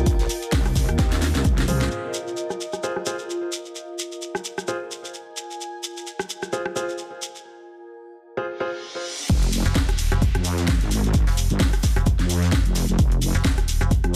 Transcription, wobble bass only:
0.53 C2
0.89 D#2
1.35 C2
1.68 C2
9.30 F1
10.35 F2
10.81 G#1
11.50 G1
12.19 F2
12.66 F1
12.89 F1
12.99 F1
14.04 F2

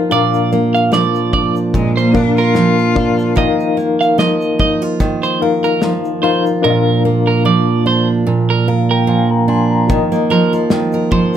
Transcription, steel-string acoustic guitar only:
Already playing: D#3 F3 A#3 F4 A#4
0.11 A#2
0.52 A#3
0.92 F3
1.34 D4
1.75 A#2
2.14 A#4
2.56 F3
2.96 D4
3.36 D#3
3.77 A#3
4.18 F3
4.59 D#4
4.82 F4
5.00 D#3
5.42 A#4
5.83 F3
6.24 F4
6.64 A#2
7.05 A#3
7.45 F3
7.86 D4
8.27 A#2
8.68 A#4
9.07 F3
9.48 D4
9.90 D#3
10.12 A#3
10.30 F3
10.53 F4
10.71 D#3
10.94 A#4
11.11 F3

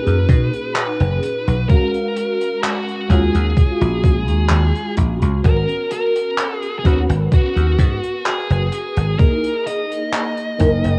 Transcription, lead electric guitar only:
Already playing: B4
0.76 B4
1.69 A#4
2.63 F#4
3.10 G#4
5.45 A#4
5.92 A#4
6.55 G#4
6.79 G#4
6.86 F#4
7.34 F#4
8.26 G#4
9.19 A#4
9.67 D#5

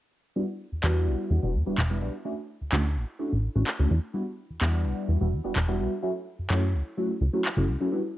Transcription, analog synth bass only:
0.72 E2
0.83 E2
1.07 B1
1.31 E2
1.43 E1
1.54 E2
1.67 E1
1.78 E1
2.02 B1
2.61 D2
2.72 D2
2.96 A1
3.32 A1
3.56 A1
3.79 D2
3.91 E2
4.50 E2
4.62 E2
4.85 B1
5.09 E2
5.21 E1
5.32 E2
5.45 E1
5.56 E1
5.79 B1
6.39 F#2
6.50 F#2
6.74 C#2
7.21 C#2
7.57 F#1
7.68 C#2

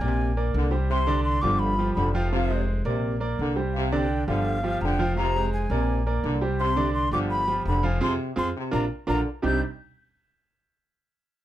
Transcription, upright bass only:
0.01 A#1
0.54 C2
1.43 G1
1.97 F1
2.85 A#1
3.39 C2
4.28 G1
4.81 F1
5.70 A#1
6.24 C2
7.11 G1
7.65 F1
8.01 F2
8.37 F2
8.73 A#1
9.08 A#1
9.44 C2

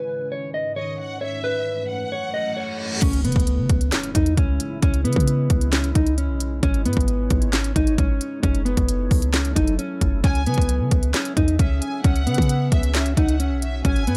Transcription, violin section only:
0.76 D#5
0.99 F#5
1.22 E5
1.89 F#5
10.24 G#5
11.59 E5
11.82 G#5
12.04 F#5
12.72 E5
13.17 F#5
13.62 E5
13.85 G#5

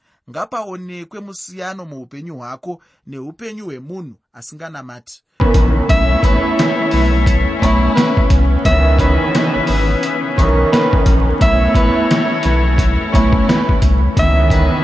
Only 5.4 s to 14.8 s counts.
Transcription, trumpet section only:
Already playing: G#4 B4 E5
5.89 A4 C#5 E5
8.65 G#4 B4 E5
11.41 F#4 A4 C#5
14.17 G#4 B4 E5

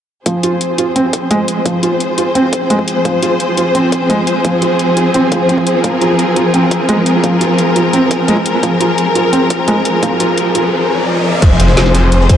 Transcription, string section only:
0.26 F3 C4 G#4 C5
5.84 A#4
11.42 F3 C4 G#4 C5

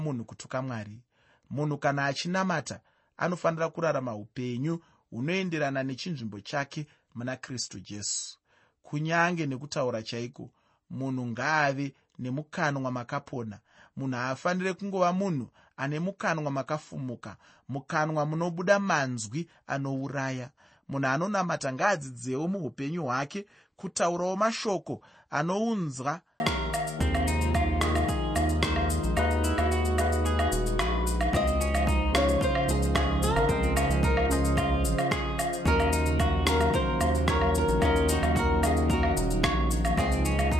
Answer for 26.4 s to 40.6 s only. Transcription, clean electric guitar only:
26.46 A#4
27.01 C4
27.27 D#4
27.55 F4
28.09 G#4
28.63 C5
29.17 D#4
29.44 E4
29.71 F#4
30.26 G#4
30.80 B4
31.34 C4
31.61 C#4
31.87 D#4
32.41 F4
32.95 G#4
33.49 C4
33.76 C#4
34.04 D#4
34.57 F4
35.11 G#4
35.66 C#4
35.93 D#4
36.20 F#4
36.74 A#4
37.28 C#5
37.82 C#4
38.09 D#4
38.35 F#4
38.90 A#4
39.44 C#5
39.98 C4
40.25 C#4
40.52 D#4

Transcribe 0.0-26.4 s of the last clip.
munhu kutuka mwari? Munhu kana achinamata anofanira kurarama upenyu hunoenderana nechinzvimbo chake muna kristu jesu. Kunyange nekutaura chaiko munhu ngaave nemukanwa makapona munhu haafaniri kungova munhu ane mukanwa makafumuka mukanwa munobuda manzwi anouraya. Munhu anonamata ngaadzidzewo muupenyu hwake kutaurawo mashoko anounzwa